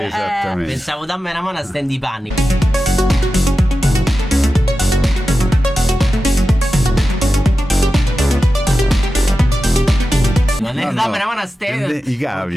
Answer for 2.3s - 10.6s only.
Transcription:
2.38 detuned saw bass F#1, synth arpeggio sound C#4, open hi-hat, mid tom
2.50 synth arpeggio sound F#3, closed hi-hat
2.62 synth arpeggio sound A3, kick, closed hi-hat
2.74 synth arpeggio sound C#5, open hi-hat
2.86 detuned saw bass F#1, synth arpeggio sound F#5, open hi-hat
2.98 detuned saw bass F#1, synth arpeggio sound F#4, closed hi-hat
3.10 synth arpeggio sound C#4, kick, snare, closed hi-hat, mid tom
3.22 synth arpeggio sound F#4, closed hi-hat
3.34 detuned saw bass F#1, synth arpeggio sound F#3, open hi-hat
3.47 synth arpeggio sound C#4, closed hi-hat
3.58 synth arpeggio sound F#3, kick, closed hi-hat
3.71 synth arpeggio sound C#4, closed hi-hat
3.83 detuned saw bass F#1, synth arpeggio sound F#5, open hi-hat, mid tom
3.95 synth arpeggio sound F#4, closed hi-hat
4.07 synth arpeggio sound C#4, kick, snare, closed hi-hat
4.19 synth arpeggio sound A4, closed hi-hat
4.31 detuned saw bass C#2, synth arpeggio sound C#4, open hi-hat
4.44 synth arpeggio sound A3, closed hi-hat
4.55 synth arpeggio sound A4, kick, closed hi-hat, mid tom
4.68 synth arpeggio sound C#5, closed hi-hat
4.79 detuned saw bass F#1, synth arpeggio sound F#5, open hi-hat
4.92 detuned saw bass F#1, synth arpeggio sound F#4, closed hi-hat
5.04 synth arpeggio sound C#5, kick, snare, closed hi-hat
5.16 synth arpeggio sound F#4, closed hi-hat
5.28 detuned saw bass F#1, synth arpeggio sound C#4, open hi-hat, mid tom
5.40 synth arpeggio sound F#3, closed hi-hat
5.52 synth arpeggio sound A3, kick, closed hi-hat
5.65 synth arpeggio sound C#5, closed hi-hat
5.76 detuned saw bass E1, synth arpeggio sound F#5, open hi-hat
5.89 synth arpeggio sound F#4, closed hi-hat
6.01 synth arpeggio sound C#5, kick, snare, closed hi-hat, mid tom
6.13 synth arpeggio sound A3, closed hi-hat
6.25 detuned saw bass F#1, synth arpeggio sound C#4, open hi-hat
6.37 synth arpeggio sound F#3, closed hi-hat
6.49 synth arpeggio sound A3, kick, closed hi-hat
6.61 synth arpeggio sound C#5, open hi-hat
6.73 detuned saw bass F#1, synth arpeggio sound F#3, open hi-hat, mid tom
6.86 detuned saw bass E1, synth arpeggio sound F#4, closed hi-hat
6.97 synth arpeggio sound A4, kick, snare, closed hi-hat
7.10 synth arpeggio sound F#3, closed hi-hat
7.21 detuned saw bass G1, synth arpeggio sound C#4, open hi-hat
7.34 synth arpeggio sound C#4, closed hi-hat
7.46 synth arpeggio sound G3, kick, closed hi-hat
7.58 synth arpeggio sound D4, closed hi-hat
7.70 detuned saw bass F#1, synth arpeggio sound G5, open hi-hat
7.83 synth arpeggio sound G4, closed hi-hat
7.94 synth arpeggio sound D4, kick, snare, closed hi-hat, mid tom
8.07 synth arpeggio sound B4, closed hi-hat
8.18 detuned saw bass C#2, synth arpeggio sound D4, open hi-hat
8.31 synth arpeggio sound B3, closed hi-hat
8.43 synth arpeggio sound B4, kick, closed hi-hat
8.55 synth arpeggio sound D5, closed hi-hat
8.67 detuned saw bass F#1, synth arpeggio sound G5, open hi-hat, mid tom
8.79 detuned saw bass F#1, synth arpeggio sound G4, closed hi-hat
8.91 synth arpeggio sound D5, kick, snare, closed hi-hat
9.03 synth arpeggio sound G4, closed hi-hat
9.15 detuned saw bass F#1, synth arpeggio sound D4, open hi-hat
9.28 synth arpeggio sound G3, closed hi-hat
9.39 synth arpeggio sound B3, kick, closed hi-hat, mid tom
9.52 synth arpeggio sound D5, closed hi-hat
9.63 detuned saw bass E1, synth arpeggio sound G5, open hi-hat
9.76 synth arpeggio sound G4, closed hi-hat
9.88 synth arpeggio sound D5, kick, snare, closed hi-hat
10.00 synth arpeggio sound B3, closed hi-hat
10.12 detuned saw bass F#1, synth arpeggio sound D4, open hi-hat, mid tom
10.24 synth arpeggio sound G3, closed hi-hat
10.36 synth arpeggio sound B3, kick, closed hi-hat
10.48 synth arpeggio sound D5, open hi-hat

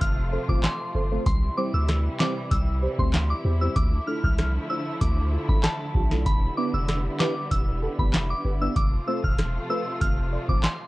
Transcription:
Already playing: string section C3 F3 A3 F4
0.01 sub bass F1, synth bell F6, kick, closed hi-hat
0.32 synth stab A4 C5
0.49 sub bass E1, synth stab A3 C4 F4 A4 C5, synth bell D6, kick
0.64 synth bell C6, snare, clap, closed hi-hat
0.95 sub bass G1, synth stab A4 C5
1.11 synth stab A3 C4 F4 A4 C5
1.26 sub bass C2, string section C3 E3 G3 E4, synth bell C6, kick, closed hi-hat
1.57 synth stab G3 C4 E4 G4 C5, synth bell D6
1.74 sub bass D2, synth bell E6
1.89 cross-stick, snare, closed hi-hat
2.20 synth stab G3 C4 E4 G4 C5, synth bell D6, snare, clap
2.51 sub bass C2, synth bell E6, kick, closed hi-hat
2.82 synth stab G4 C5
2.99 sub bass D2, synth stab G3 C4 E4 G4 C5, synth bell C6, kick
3.14 snare, clap, closed hi-hat
3.30 synth bell D6
3.45 sub bass E2, synth stab G4 C5
3.61 synth stab G3 C4 E4 G4 C5, synth bell E6
3.76 sub bass D2, string section D3 F3 A3, synth bell D6, kick, closed hi-hat
4.07 synth stab A3 D4 E4 F4 A4, synth bell F6
4.24 sub bass C2, synth bell F6, kick
4.38 cross-stick, snare, closed hi-hat
4.70 synth stab A3 D4 E4 F4 C5, synth bell E6
5.01 sub bass D2, synth bell D6, kick, closed hi-hat
5.32 synth stab F4 A4
5.49 sub bass A1, synth stab A3 D4 E4 F4 A4, synth bell B5, kick
5.64 synth bell A5, cross-stick, snare, clap, closed hi-hat
5.95 sub bass B1, synth stab F4 G4, kick
6.11 synth stab A3 D4 E4 F4 A4, snare
6.26 sub bass E1, string section G3 B3, synth bell B5, kick, closed hi-hat
6.57 synth stab B3 D4 E4 G4 B4, synth bell D6
6.74 sub bass F1, synth bell E6
6.88 cross-stick, snare, closed hi-hat
7.20 synth stab B3 D4 E4 G4 B4, synth bell D6, snare, clap
7.51 sub bass E1, synth bell E6, kick, closed hi-hat
7.82 synth stab G4 A4
7.99 sub bass F1, synth stab B3 D4 E4 G4 A4, synth bell B5, kick
8.14 snare, clap, closed hi-hat
8.30 synth bell D6
8.45 sub bass G1, synth stab G4 B4
8.61 synth stab B3 D4 E4 G4 D5, synth bell E6
8.76 sub bass F1, string section C3 F3 A3 F4, synth bell D6, kick, closed hi-hat
9.07 synth stab A3 C4 F4 A4 C5, synth bell E6
9.24 sub bass E1, synth bell F6, kick
9.38 cross-stick, snare, closed hi-hat
9.70 synth stab A3 C4 F4 A4 B4, synth bell E6
10.01 sub bass F1, synth bell F6, kick, closed hi-hat
10.32 synth stab A4 D5
10.49 sub bass E1, synth stab A3 C4 F4 A4 C5, synth bell D6, kick
10.64 synth bell C6, snare, clap, closed hi-hat

